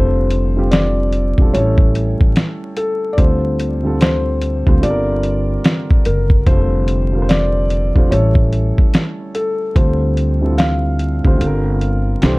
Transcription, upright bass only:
Already playing: F1
1.38 E1
1.54 A1
2.21 A1
3.18 D2
4.67 D2
4.83 G1
6.06 F#1
6.47 F1
7.96 E1
8.12 A1
8.78 A1
9.76 D2
11.25 D2
11.41 G1
12.23 C2

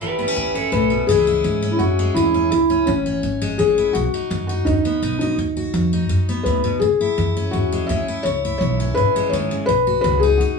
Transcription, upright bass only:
Already playing: A1
0.37 A1
0.72 B1
1.08 C#2
1.44 G#2
1.80 F#2
2.15 E2
2.51 C#2
2.88 A1
3.24 G#1
3.59 A1
3.95 B1
4.13 muted upright bass stroke
4.31 F#2
4.66 D#2
5.02 B1
5.38 D#2
5.74 F2
6.10 F#2
6.45 D#2
6.81 C#2
7.00 muted upright bass stroke
7.18 F#2
7.53 E2
7.89 D#2
8.07 muted upright bass stroke
8.25 C#2
8.61 B1
8.97 A1
9.33 G#1
9.69 B1
10.04 C#2
10.40 D#2

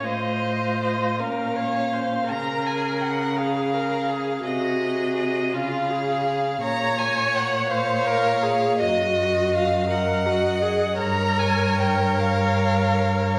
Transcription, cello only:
0.04 A2
1.20 A#2
2.30 C#3
4.44 C3
5.53 C#3
6.63 A#2
8.80 F#2
11.00 G2

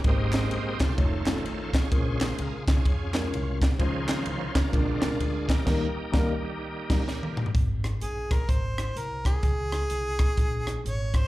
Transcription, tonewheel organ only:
0.05 G#3 A#3 C4 G4 C5 D#5
0.37 G4 C5 D#5
0.83 A4 C5 F5
0.99 D#3 A3 C#4
1.75 F4 G#4 C#5
1.92 C#3 G#3 C5
2.22 C5
2.41 A#4
2.70 C#4 F4 G#4
3.62 G4
3.80 D#3 F3 C#4 F4 G#4 C5
4.27 C5
4.57 D4 F4 A#4
4.75 D3 G#3 C4
5.04 A#4
5.20 G#4
5.48 A#3 D#4 G4
6.42 D#3 G3 A#3

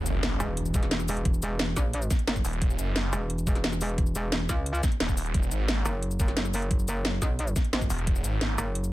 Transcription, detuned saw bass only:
0.06 F#1
2.45 D#1
2.62 D#1
2.79 F#1
5.00 D#1
5.34 E1
5.51 G#1
7.90 E1
8.07 E1
8.24 G#1

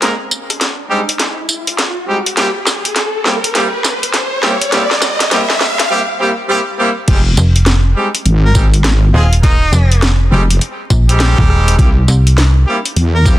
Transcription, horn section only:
0.01 G#3 A#3 C4 D#4 A#4
0.90 G3 G#3 C4 D#4 G4
2.07 G3 G#3 C4 D#4 G4
2.37 G3 A#3 C4 E4 G4
3.25 G3 A#3 C4 E4 G4
3.55 G3 A#3 C4 E4 G4
4.43 G3 A#3 C4 E4 G4
4.73 G3 A#3 C4 E4 G4
5.32 G3 A#3 C4 E4 G4
5.90 G3 A#3 C4 E4 G4
6.20 G3 A#3 C4 E4 G4
6.49 G3 A#3 C4 E4 G4
6.78 G3 A#3 C4 E4 G4
7.08 G3 G#3 C4 D#4 G4
7.96 G3 G#3 C4 D#4 G4
8.55 G3 G#3 C4 D#4 G4
9.14 G#3 C4 D#4 G#4
9.43 G#3 A#3 C4 D#4 A#4
10.31 G3 G#3 C4 D#4 G4
11.09 G3 G#3 C4 D#4 G4
11.79 G3 A#3 C4 E4 G4
12.67 G3 A#3 C4 E4 G4
13.26 G3 A#3 C4 E4 G4

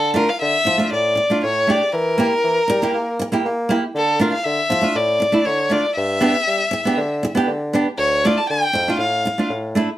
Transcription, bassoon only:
Already playing: D3
0.41 D3
0.67 F3
0.92 A2
1.43 A2
1.93 E3
2.44 E3
2.70 G3
2.94 A#3
3.45 A#3
3.94 D3
4.45 D3
4.69 F3
4.95 A2
5.46 D3
5.97 G2
6.47 G3
6.97 D3
7.47 D3
7.98 D2
8.50 D3
8.74 F2
8.98 A2
9.49 A2

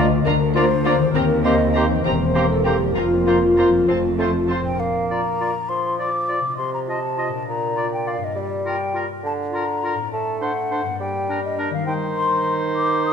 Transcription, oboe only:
0.56 D5
0.86 D5
1.45 C5
1.75 C5
2.35 C5
2.66 C5
3.27 C5
3.58 C5
4.20 C5
4.50 C5
5.11 D5
5.41 D5
5.99 D5
6.29 D5
6.89 D#5
7.19 D#5
7.77 D5
8.07 D5
8.66 A#4
8.96 A#4
9.55 A#4
9.84 A#4
10.42 C5
10.71 C5
11.30 A#4
11.58 A#4
11.88 C5

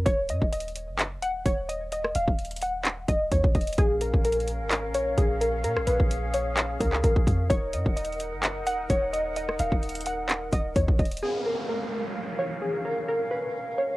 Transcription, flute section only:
3.78 C#4 A#4 F5
5.64 G#4
7.50 D#4 A#4 F#5
11.23 C#4 A#4 F5

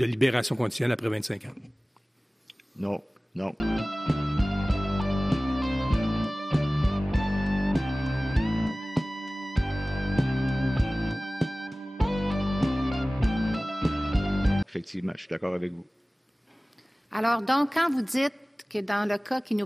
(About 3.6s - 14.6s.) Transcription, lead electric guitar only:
3.63 G5
3.78 E5
4.39 F5
4.70 E5
5.01 D5
5.62 C5
5.93 D5
6.53 D5
7.14 A5
7.75 G5
8.36 B5
8.97 B5
9.56 G5
10.78 G5
12.01 B4
12.30 D5
12.92 F5
13.23 G5
13.54 E5
14.13 F5
14.45 G5

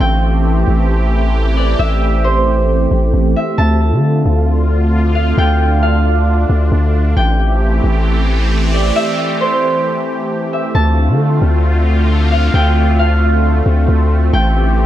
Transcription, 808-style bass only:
0.00 A1
0.67 A1
1.79 A1
2.91 A1
3.14 A1
3.58 D2
3.92 D3
4.26 D2
5.38 D2
6.50 D2
6.72 D2
7.17 A1
7.84 A1
10.75 D2
11.08 D3
11.42 D2
12.54 D2
13.66 D2
13.88 D2
14.33 A1

